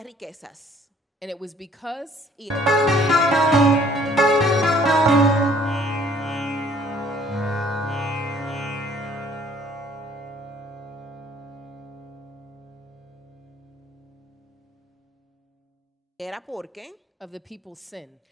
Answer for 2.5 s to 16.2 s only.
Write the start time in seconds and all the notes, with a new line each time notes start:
Already playing: C#2 G#2 C#3
2.55 C#5
2.66 G#4, tabla na
2.76 C#5
2.84 C#3 F#4, tabla tin, tabla ge
2.98 C#5
3.09 E4, tabla te
3.20 C#5
3.31 D#4, tabla na
3.39 C#3 C#5
3.52 C#4, tabla na, tabla ge
3.74 C#5
3.95 C#2 C#5
4.05 C#5
4.17 G#4, tabla na
4.28 C#5
4.40 F#4, tabla tin, tabla ge
4.50 G#2 C#5
4.62 E4, tabla te
4.72 C#5
4.84 D#4, tabla na
4.93 C#5
5.05 G#2 C#4, tabla na, tabla ge
5.60 C#3
6.16 C#3
6.73 C#2
7.27 G#2
7.82 C#3
8.38 C#3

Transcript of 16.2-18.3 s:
era porque of the people's sin.